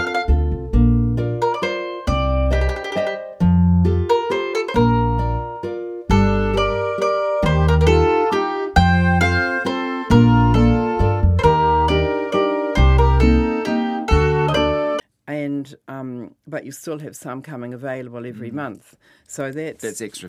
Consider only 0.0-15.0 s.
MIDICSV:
0, 0, Header, 1, 5, 480
1, 0, Start_track
1, 0, Key_signature, -2, "major"
1, 0, Tempo, 446097
1, 792, Time_signature, 3, 2, 24, 8
1, 6559, Key_signature, -2, "minor"
1, 16140, End_track
2, 0, Start_track
2, 0, Title_t, "Mandolin"
2, 0, Program_c, 0, 25
2, 71, Note_on_c, 0, 77, 49
2, 143, Note_off_c, 0, 77, 0
2, 156, Note_on_c, 0, 77, 63
2, 232, Note_off_c, 0, 77, 0
2, 1525, Note_on_c, 0, 70, 66
2, 1653, Note_off_c, 0, 70, 0
2, 1658, Note_on_c, 0, 74, 51
2, 1741, Note_off_c, 0, 74, 0
2, 1752, Note_on_c, 0, 72, 76
2, 2226, Note_off_c, 0, 72, 0
2, 2231, Note_on_c, 0, 74, 74
2, 2678, Note_off_c, 0, 74, 0
2, 2718, Note_on_c, 0, 67, 64
2, 2795, Note_off_c, 0, 67, 0
2, 2811, Note_on_c, 0, 67, 46
2, 2880, Note_off_c, 0, 67, 0
2, 2893, Note_on_c, 0, 67, 57
2, 2959, Note_off_c, 0, 67, 0
2, 2971, Note_on_c, 0, 67, 41
2, 3041, Note_off_c, 0, 67, 0
2, 3059, Note_on_c, 0, 67, 53
2, 3124, Note_off_c, 0, 67, 0
2, 3142, Note_on_c, 0, 67, 45
2, 3188, Note_off_c, 0, 67, 0
2, 3201, Note_on_c, 0, 67, 47
2, 3279, Note_off_c, 0, 67, 0
2, 3298, Note_on_c, 0, 67, 44
2, 3371, Note_off_c, 0, 67, 0
2, 4406, Note_on_c, 0, 70, 75
2, 4614, Note_off_c, 0, 70, 0
2, 4643, Note_on_c, 0, 72, 69
2, 4872, Note_off_c, 0, 72, 0
2, 4893, Note_on_c, 0, 69, 77
2, 4947, Note_off_c, 0, 69, 0
2, 5039, Note_on_c, 0, 72, 60
2, 5110, Note_off_c, 0, 72, 0
2, 5119, Note_on_c, 0, 70, 66
2, 6036, Note_off_c, 0, 70, 0
2, 6570, Note_on_c, 0, 69, 76
2, 7060, Note_off_c, 0, 69, 0
2, 7072, Note_on_c, 0, 74, 76
2, 7503, Note_off_c, 0, 74, 0
2, 7549, Note_on_c, 0, 74, 73
2, 7980, Note_off_c, 0, 74, 0
2, 8024, Note_on_c, 0, 72, 74
2, 8247, Note_off_c, 0, 72, 0
2, 8268, Note_on_c, 0, 70, 78
2, 8322, Note_off_c, 0, 70, 0
2, 8401, Note_on_c, 0, 70, 58
2, 8460, Note_off_c, 0, 70, 0
2, 8464, Note_on_c, 0, 69, 86
2, 8913, Note_off_c, 0, 69, 0
2, 8958, Note_on_c, 0, 67, 69
2, 9294, Note_off_c, 0, 67, 0
2, 9427, Note_on_c, 0, 79, 94
2, 9873, Note_off_c, 0, 79, 0
2, 9908, Note_on_c, 0, 77, 99
2, 10354, Note_off_c, 0, 77, 0
2, 10398, Note_on_c, 0, 72, 73
2, 10840, Note_off_c, 0, 72, 0
2, 10880, Note_on_c, 0, 70, 87
2, 11322, Note_off_c, 0, 70, 0
2, 11341, Note_on_c, 0, 69, 69
2, 12038, Note_off_c, 0, 69, 0
2, 12254, Note_on_c, 0, 72, 62
2, 12300, Note_off_c, 0, 72, 0
2, 12304, Note_on_c, 0, 70, 69
2, 12757, Note_off_c, 0, 70, 0
2, 12785, Note_on_c, 0, 74, 78
2, 13236, Note_off_c, 0, 74, 0
2, 13259, Note_on_c, 0, 74, 60
2, 13713, Note_off_c, 0, 74, 0
2, 13722, Note_on_c, 0, 72, 78
2, 13966, Note_off_c, 0, 72, 0
2, 13970, Note_on_c, 0, 70, 60
2, 14198, Note_off_c, 0, 70, 0
2, 14203, Note_on_c, 0, 69, 75
2, 14663, Note_off_c, 0, 69, 0
2, 14688, Note_on_c, 0, 67, 70
2, 15039, Note_off_c, 0, 67, 0
2, 15151, Note_on_c, 0, 69, 81
2, 15548, Note_off_c, 0, 69, 0
2, 15584, Note_on_c, 0, 75, 60
2, 15643, Note_off_c, 0, 75, 0
2, 15648, Note_on_c, 0, 74, 82
2, 16103, Note_off_c, 0, 74, 0
2, 16140, End_track
3, 0, Start_track
3, 0, Title_t, "Accordion"
3, 0, Program_c, 1, 21
3, 6565, Note_on_c, 1, 62, 65
3, 7009, Note_off_c, 1, 62, 0
3, 7049, Note_on_c, 1, 70, 64
3, 7490, Note_off_c, 1, 70, 0
3, 7535, Note_on_c, 1, 70, 59
3, 7973, Note_off_c, 1, 70, 0
3, 8025, Note_on_c, 1, 67, 65
3, 8247, Note_off_c, 1, 67, 0
3, 8263, Note_on_c, 1, 67, 63
3, 8330, Note_off_c, 1, 67, 0
3, 8393, Note_on_c, 1, 67, 51
3, 8464, Note_off_c, 1, 67, 0
3, 8485, Note_on_c, 1, 65, 64
3, 8925, Note_off_c, 1, 65, 0
3, 8962, Note_on_c, 1, 63, 66
3, 9297, Note_off_c, 1, 63, 0
3, 9444, Note_on_c, 1, 72, 85
3, 9882, Note_off_c, 1, 72, 0
3, 9922, Note_on_c, 1, 72, 81
3, 10362, Note_off_c, 1, 72, 0
3, 10413, Note_on_c, 1, 69, 65
3, 10848, Note_off_c, 1, 69, 0
3, 10902, Note_on_c, 1, 65, 70
3, 11333, Note_off_c, 1, 65, 0
3, 11376, Note_on_c, 1, 65, 58
3, 12055, Note_off_c, 1, 65, 0
3, 12237, Note_on_c, 1, 69, 43
3, 12303, Note_on_c, 1, 67, 59
3, 12306, Note_off_c, 1, 69, 0
3, 12756, Note_off_c, 1, 67, 0
3, 12786, Note_on_c, 1, 70, 65
3, 13237, Note_off_c, 1, 70, 0
3, 13253, Note_on_c, 1, 70, 58
3, 13710, Note_off_c, 1, 70, 0
3, 13724, Note_on_c, 1, 67, 64
3, 13957, Note_off_c, 1, 67, 0
3, 13973, Note_on_c, 1, 67, 73
3, 14200, Note_off_c, 1, 67, 0
3, 14201, Note_on_c, 1, 63, 65
3, 14661, Note_off_c, 1, 63, 0
3, 14677, Note_on_c, 1, 63, 60
3, 15034, Note_off_c, 1, 63, 0
3, 15170, Note_on_c, 1, 66, 70
3, 15558, Note_off_c, 1, 66, 0
3, 15612, Note_on_c, 1, 72, 52
3, 15640, Note_on_c, 1, 69, 66
3, 15672, Note_off_c, 1, 72, 0
3, 16099, Note_off_c, 1, 69, 0
3, 16140, End_track
4, 0, Start_track
4, 0, Title_t, "Nylon-string guitar"
4, 0, Program_c, 2, 24
4, 0, Note_on_c, 2, 60, 41
4, 0, Note_on_c, 2, 65, 38
4, 0, Note_on_c, 2, 69, 46
4, 204, Note_off_c, 2, 60, 0
4, 206, Note_off_c, 2, 65, 0
4, 207, Note_off_c, 2, 69, 0
4, 301, Note_on_c, 2, 60, 33
4, 304, Note_on_c, 2, 65, 30
4, 312, Note_on_c, 2, 69, 39
4, 690, Note_off_c, 2, 60, 0
4, 693, Note_off_c, 2, 65, 0
4, 695, Note_off_c, 2, 69, 0
4, 790, Note_on_c, 2, 58, 55
4, 1257, Note_off_c, 2, 58, 0
4, 1262, Note_on_c, 2, 65, 46
4, 1270, Note_on_c, 2, 70, 39
4, 1270, Note_on_c, 2, 74, 49
4, 1651, Note_off_c, 2, 65, 0
4, 1653, Note_off_c, 2, 70, 0
4, 1655, Note_off_c, 2, 74, 0
4, 1742, Note_on_c, 2, 65, 42
4, 1748, Note_on_c, 2, 70, 34
4, 1753, Note_on_c, 2, 74, 43
4, 2130, Note_off_c, 2, 65, 0
4, 2134, Note_off_c, 2, 70, 0
4, 2136, Note_off_c, 2, 74, 0
4, 2227, Note_on_c, 2, 60, 56
4, 2695, Note_off_c, 2, 60, 0
4, 2696, Note_on_c, 2, 72, 42
4, 2703, Note_on_c, 2, 74, 39
4, 2706, Note_on_c, 2, 75, 51
4, 3086, Note_off_c, 2, 72, 0
4, 3091, Note_off_c, 2, 74, 0
4, 3092, Note_off_c, 2, 75, 0
4, 3179, Note_on_c, 2, 72, 39
4, 3184, Note_on_c, 2, 74, 38
4, 3191, Note_on_c, 2, 75, 47
4, 3568, Note_off_c, 2, 72, 0
4, 3571, Note_off_c, 2, 74, 0
4, 3575, Note_off_c, 2, 75, 0
4, 3662, Note_on_c, 2, 53, 59
4, 4130, Note_off_c, 2, 53, 0
4, 4139, Note_on_c, 2, 65, 48
4, 4143, Note_on_c, 2, 67, 40
4, 4149, Note_on_c, 2, 69, 44
4, 4527, Note_off_c, 2, 65, 0
4, 4529, Note_off_c, 2, 67, 0
4, 4531, Note_off_c, 2, 69, 0
4, 4624, Note_on_c, 2, 65, 37
4, 4630, Note_on_c, 2, 67, 38
4, 4633, Note_on_c, 2, 69, 45
4, 5010, Note_off_c, 2, 65, 0
4, 5014, Note_off_c, 2, 67, 0
4, 5014, Note_off_c, 2, 69, 0
4, 5100, Note_on_c, 2, 58, 61
4, 5571, Note_off_c, 2, 58, 0
4, 5575, Note_on_c, 2, 65, 37
4, 5582, Note_on_c, 2, 70, 38
4, 5586, Note_on_c, 2, 74, 44
4, 5968, Note_off_c, 2, 65, 0
4, 5973, Note_off_c, 2, 70, 0
4, 5974, Note_off_c, 2, 74, 0
4, 6058, Note_on_c, 2, 65, 40
4, 6060, Note_on_c, 2, 70, 34
4, 6071, Note_on_c, 2, 74, 42
4, 6453, Note_off_c, 2, 65, 0
4, 6453, Note_off_c, 2, 70, 0
4, 6460, Note_off_c, 2, 74, 0
4, 6559, Note_on_c, 2, 55, 62
4, 7025, Note_off_c, 2, 55, 0
4, 7031, Note_on_c, 2, 67, 47
4, 7042, Note_on_c, 2, 70, 53
4, 7418, Note_off_c, 2, 67, 0
4, 7424, Note_off_c, 2, 70, 0
4, 7508, Note_on_c, 2, 67, 40
4, 7514, Note_on_c, 2, 70, 48
4, 7895, Note_off_c, 2, 67, 0
4, 7899, Note_off_c, 2, 70, 0
4, 7988, Note_on_c, 2, 51, 62
4, 8456, Note_off_c, 2, 51, 0
4, 8467, Note_on_c, 2, 63, 44
4, 8473, Note_on_c, 2, 65, 42
4, 8480, Note_on_c, 2, 67, 54
4, 8852, Note_off_c, 2, 63, 0
4, 8856, Note_off_c, 2, 65, 0
4, 8860, Note_off_c, 2, 67, 0
4, 8946, Note_on_c, 2, 63, 45
4, 8950, Note_on_c, 2, 65, 36
4, 8955, Note_on_c, 2, 67, 48
4, 9330, Note_off_c, 2, 63, 0
4, 9333, Note_off_c, 2, 65, 0
4, 9336, Note_off_c, 2, 67, 0
4, 9426, Note_on_c, 2, 53, 64
4, 9891, Note_off_c, 2, 53, 0
4, 9903, Note_on_c, 2, 60, 47
4, 9909, Note_on_c, 2, 65, 42
4, 9915, Note_on_c, 2, 69, 57
4, 10289, Note_off_c, 2, 60, 0
4, 10292, Note_off_c, 2, 65, 0
4, 10294, Note_off_c, 2, 69, 0
4, 10380, Note_on_c, 2, 60, 45
4, 10386, Note_on_c, 2, 65, 44
4, 10390, Note_on_c, 2, 69, 51
4, 10768, Note_off_c, 2, 60, 0
4, 10770, Note_off_c, 2, 65, 0
4, 10773, Note_off_c, 2, 69, 0
4, 10866, Note_on_c, 2, 58, 68
4, 11333, Note_off_c, 2, 58, 0
4, 11342, Note_on_c, 2, 69, 49
4, 11347, Note_on_c, 2, 58, 44
4, 11354, Note_on_c, 2, 74, 49
4, 11730, Note_off_c, 2, 69, 0
4, 11733, Note_off_c, 2, 58, 0
4, 11737, Note_off_c, 2, 74, 0
4, 11827, Note_on_c, 2, 69, 46
4, 11836, Note_on_c, 2, 70, 41
4, 11837, Note_on_c, 2, 74, 49
4, 12214, Note_off_c, 2, 69, 0
4, 12219, Note_off_c, 2, 74, 0
4, 12220, Note_off_c, 2, 70, 0
4, 12312, Note_on_c, 2, 51, 61
4, 12780, Note_off_c, 2, 51, 0
4, 12800, Note_on_c, 2, 62, 43
4, 12805, Note_on_c, 2, 63, 44
4, 12809, Note_on_c, 2, 67, 49
4, 13182, Note_off_c, 2, 62, 0
4, 13186, Note_off_c, 2, 63, 0
4, 13186, Note_off_c, 2, 67, 0
4, 13269, Note_on_c, 2, 62, 42
4, 13274, Note_on_c, 2, 63, 39
4, 13280, Note_on_c, 2, 67, 45
4, 13656, Note_off_c, 2, 62, 0
4, 13657, Note_off_c, 2, 63, 0
4, 13662, Note_off_c, 2, 67, 0
4, 13748, Note_on_c, 2, 48, 65
4, 14216, Note_off_c, 2, 48, 0
4, 14225, Note_on_c, 2, 58, 45
4, 14230, Note_on_c, 2, 60, 39
4, 14235, Note_on_c, 2, 63, 50
4, 14611, Note_off_c, 2, 58, 0
4, 14615, Note_off_c, 2, 60, 0
4, 14618, Note_off_c, 2, 63, 0
4, 14705, Note_on_c, 2, 58, 40
4, 14714, Note_on_c, 2, 60, 37
4, 14719, Note_on_c, 2, 63, 48
4, 15091, Note_off_c, 2, 58, 0
4, 15096, Note_off_c, 2, 60, 0
4, 15098, Note_off_c, 2, 63, 0
4, 15198, Note_on_c, 2, 50, 62
4, 15658, Note_off_c, 2, 50, 0
4, 15667, Note_on_c, 2, 57, 48
4, 15669, Note_on_c, 2, 62, 46
4, 15675, Note_on_c, 2, 66, 51
4, 16049, Note_off_c, 2, 62, 0
4, 16052, Note_off_c, 2, 57, 0
4, 16055, Note_off_c, 2, 66, 0
4, 16140, End_track
5, 0, Start_track
5, 0, Title_t, "Upright bass"
5, 0, Program_c, 3, 32
5, 302, Note_on_c, 3, 38, 69
5, 535, Note_off_c, 3, 38, 0
5, 554, Note_on_c, 3, 36, 64
5, 763, Note_off_c, 3, 36, 0
5, 785, Note_on_c, 3, 34, 77
5, 1412, Note_off_c, 3, 34, 0
5, 2236, Note_on_c, 3, 36, 78
5, 2859, Note_off_c, 3, 36, 0
5, 3674, Note_on_c, 3, 41, 86
5, 4295, Note_off_c, 3, 41, 0
5, 5117, Note_on_c, 3, 34, 78
5, 5742, Note_off_c, 3, 34, 0
5, 6558, Note_on_c, 3, 31, 84
5, 7182, Note_off_c, 3, 31, 0
5, 7993, Note_on_c, 3, 39, 108
5, 8615, Note_off_c, 3, 39, 0
5, 9432, Note_on_c, 3, 41, 96
5, 10054, Note_off_c, 3, 41, 0
5, 10872, Note_on_c, 3, 34, 108
5, 11496, Note_off_c, 3, 34, 0
5, 11830, Note_on_c, 3, 43, 76
5, 12060, Note_off_c, 3, 43, 0
5, 12082, Note_on_c, 3, 41, 69
5, 12288, Note_off_c, 3, 41, 0
5, 12306, Note_on_c, 3, 39, 89
5, 12934, Note_off_c, 3, 39, 0
5, 13742, Note_on_c, 3, 36, 97
5, 14369, Note_off_c, 3, 36, 0
5, 15182, Note_on_c, 3, 38, 95
5, 15807, Note_off_c, 3, 38, 0
5, 16140, End_track
0, 0, End_of_file